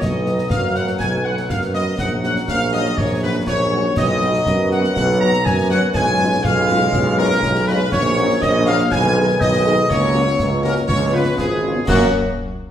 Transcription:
0.00 tuba B1, trombone section F#3 B3, woodwind section D#5, trumpet section D#5, concert bass drum, snare, crash
0.26 french horn section F#3 F#4 B4, snare
0.38 snare
0.49 tuba F#2, woodwind section F5, trumpet section F5, concert bass drum, snare
0.75 french horn section F#3 F#4 B4, trumpet section F#5, woodwind section F#5, snare
0.87 snare
0.98 tuba B1, trumpet section G#5, woodwind section G#5, concert bass drum, snare
1.24 french horn section F#3 F#4 B4, trumpet section F#5, woodwind section F#5
1.37 snare
1.48 tuba F#2, trumpet section F5, woodwind section F5, concert bass drum, snare
1.62 snare
1.74 french horn section F#3 F#4 B4, trumpet section D#5, woodwind section D#5, snare
1.98 tuba A#1, trombone section F#3 C#4, trumpet section F#5, woodwind section F#5, concert bass drum, snare, crash
2.23 french horn section F#3 C#4 F#4, trumpet section F#5, woodwind section F#5, snare
2.36 snare
2.48 tuba A#1, trumpet section F5, woodwind section F5, concert bass drum, snare
2.73 french horn section F#3 C#4 F#4, trumpet section D#5, woodwind section D#5, snare
2.85 snare
2.97 tuba A#1, trumpet section C#5, woodwind section C#5, concert bass drum, snare
3.22 french horn section F#3 C#4 F#4, trumpet section B4, woodwind section B4
3.47 tuba A#1, trumpet section C#5, woodwind section C#5, concert bass drum, snare
3.71 french horn section F#3 C#4 F#4
3.96 tuba B1, trombone section F#3 B3, woodwind section D#5, trumpet section D#5, concert bass drum, snare, crash
4.21 french horn section F#3 B3 F#4, snare
4.34 snare
4.46 tuba F#2, concert bass drum, snare
4.70 french horn section F#3 B3 F#4, woodwind section F#5, trumpet section F#5, snare
4.84 snare
4.95 tuba B1, trumpet section F#5, woodwind section F#5, concert bass drum, snare
5.20 french horn section F#3 B3 F#4, trumpet section A#5, woodwind section A#5
5.33 snare
5.45 tuba F#2, woodwind section G#5, trumpet section G#5, concert bass drum, snare
5.58 snare
5.70 french horn section F#3 B3 F#4, woodwind section F#5, trumpet section F#5, snare
5.94 tuba B1, trombone section G#3 C#4, trumpet section G#5, woodwind section G#5, concert bass drum, snare, crash
6.19 french horn section G#3 C#4 F4, snare
6.32 snare
6.43 tuba B1, trumpet section F5, woodwind section F5, concert bass drum, snare
6.69 french horn section G#3 C#4 F4, snare
6.80 snare
6.93 tuba B1, concert bass drum, snare
7.18 french horn section G#3 C#4 F4, trumpet section A#4, woodwind section A#4
7.30 snare
7.43 tuba B1, concert bass drum, snare
7.55 snare
7.67 french horn section G#3 C#4 F4, woodwind section B4, trumpet section B4, snare
7.91 tuba A#1, trombone section F#3 C#4, woodwind section C#5, trumpet section C#5, concert bass drum, snare, crash
8.17 french horn section A#3 C#4 F#4, snare
8.29 snare
8.41 tuba A#1, woodwind section D#5, trumpet section D#5, concert bass drum, snare
8.66 french horn section A#3 C#4 F#4, trumpet section F5, woodwind section F5, snare
8.79 snare
8.91 tuba B1, trombone section D#3 B3, woodwind section G#5, trumpet section G#5, concert bass drum, snare
9.16 french horn section G#3 D#4 G#4
9.28 snare
9.40 tuba B1, woodwind section D#5, trumpet section D#5, concert bass drum, snare
9.53 snare
9.64 french horn section G#3 D#4 G#4, snare
9.89 tuba C#2, trombone section F#3 A#3, woodwind section C#5, trumpet section C#5, concert bass drum, snare, crash
10.14 french horn section A#3 C#4 F#4, snare
10.27 snare
10.39 tuba C#2, concert bass drum, snare
10.63 french horn section A#3 C#4 F#4, trumpet section A#4, woodwind section A#4, snare
10.76 snare
10.87 tuba C#2, trombone section F3 B3, trumpet section C#5, woodwind section C#5, concert bass drum, snare
11.13 french horn section B3 C#4 F4, trumpet section B4, woodwind section B4
11.37 tuba G#1, trumpet section G#4, woodwind section G#4, concert bass drum, snare
11.64 french horn section B3 C#4 F4
11.87 tuba F#2, trombone section F#3 A#3, french horn section A#3 C#4 F#4, trumpet section F#4, woodwind section F#5, concert bass drum, snare, crash

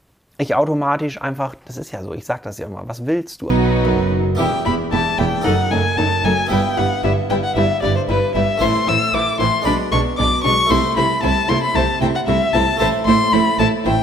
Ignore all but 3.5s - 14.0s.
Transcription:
Already playing: double bass section B1, harpsichord B2 B3 D#4 F#4, cello section B2, viola section F#3, violin section D#4 F#4, violin B4
3.85 double bass section F#1, harpsichord F#2, cello section F#2
4.35 double bass section E1, harpsichord B3 E4 G4, violin section E4
4.39 harpsichord E2, cello section E2, viola section B3, violin section G4, violin G5
4.66 double bass section E1, harpsichord E2, cello section E2, viola section B3, violin section E4 G4, violin B5
4.92 double bass section E1, harpsichord E2, cello section E2, viola section B3, violin section E4 G4, violin A5
5.18 double bass section E1, harpsichord E2, cello section E2, viola section B3, violin section E4 G4, violin G5
5.41 harpsichord D#4 A4, violin section D#4 A4, violin F#5
5.45 double bass section F#1, harpsichord F#2, cello section F#2, viola section A3
5.71 double bass section F#1, cello section F#2, harpsichord F#2, viola section A3, violin section D#4 A4, violin G#5
5.97 double bass section F#1, cello section F#2, harpsichord F#2, viola section A3, violin section D#4 A4, violin A5
6.24 double bass section F#1, cello section F#2, harpsichord F#2, viola section A3, violin section D#4 A4, violin G#5
6.47 harpsichord B3 E4 B4
6.51 double bass section G1, harpsichord G2, cello section G2, viola section G3, violin section E4 B4, violin G5
6.77 double bass section G1, harpsichord G2, cello section G2, viola section G3, violin section E4 B4, violin F#5
7.03 double bass section G1, harpsichord G2, cello section G2, viola section G3, violin section E4 B4, violin E5
7.30 double bass section G1, cello section G2, harpsichord G2, viola section G3, violin section E4 B4, violin G5
7.44 violin F#5
7.56 double bass section G1, cello section G2, harpsichord G2, viola section G3, violin section E4 B4, violin E5
7.82 double bass section G1, cello section G2, harpsichord G2, viola section G3, violin section E4 B4, violin D5
7.96 violin C5
8.08 double bass section G1, cello section G2, harpsichord G2, viola section G3, violin section E4 B4, violin B4
8.34 double bass section G1, cello section G2, harpsichord G2, viola section G3, violin section E4 B4, violin E5
8.58 double bass section A1, cello section A2, viola section E3, harpsichord A3 E4 C5, violin section E4 C5, violin C6
8.62 harpsichord A2
8.87 double bass section A1, cello section A2, harpsichord A2, viola section E3, violin section E4 C5, violin E6
9.13 double bass section A1, cello section A2, harpsichord A2, viola section E3, violin section E4 C5, violin D6
9.39 double bass section A1, cello section A2, harpsichord A2, viola section E3, violin section E4 C5, violin C6
9.62 double bass section B1, harpsichord G#3 D4 D5, violin B5
9.66 cello section B2, harpsichord B2, viola section G#3, violin section D4 D5
9.92 double bass section B1, harpsichord B2, cello section B2, viola section G#3, violin section D4 D5, violin C#6
10.18 double bass section B1, harpsichord B2, cello section B2, viola section G#3, violin section D4 D5, violin D6
10.44 double bass section B1, harpsichord B2, cello section B2, viola section G#3, violin section D4 D5, violin C#6
10.66 harpsichord A3 E4 C5, viola section A3, violin section E4, violin C6
10.71 double bass section C2, cello section C3, harpsichord C3, violin section C5
10.96 double bass section C2, harpsichord C3, cello section C3, viola section A3, violin section E4 C5, violin B5
11.23 double bass section C2, cello section C3, harpsichord C3, viola section A3, violin section E4 C5, violin A5
11.49 double bass section C2, cello section C3, harpsichord C3, viola section A3, violin section E4 C5, violin C6
11.63 violin B5
11.75 double bass section C2, cello section C3, harpsichord C3, viola section A3, violin section E4 C5, violin A5
12.01 double bass section C2, cello section C3, harpsichord C3, viola section A3, violin section E4 C5, violin G5
12.15 violin F#5
12.27 double bass section C2, cello section C3, harpsichord C3, viola section A3, violin section E4 C5, violin E5
12.53 double bass section C2, cello section C3, harpsichord C3, viola section A3, violin section E4 C5, violin A5
12.77 cello section A2, harpsichord A3 E4 C5, viola section A3, violin section E4 C5, violin A5
12.81 double bass section A1, harpsichord A2
13.06 double bass section A1, cello section A2, harpsichord A2, viola section A3, violin section E4 C5, violin C6
13.33 double bass section A1, cello section A2, harpsichord A2, viola section A3, violin section E4 C5, violin B5
13.59 double bass section A1, cello section A2, harpsichord A2, viola section A3, violin section E4 C5, violin A5
13.86 double bass section A1, cello section A2, harpsichord A2, viola section A3, violin section E4 C5, violin G5

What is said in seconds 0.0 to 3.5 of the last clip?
ich automatisch einfach, das ist ja so, ich sag das ja immer, was willst du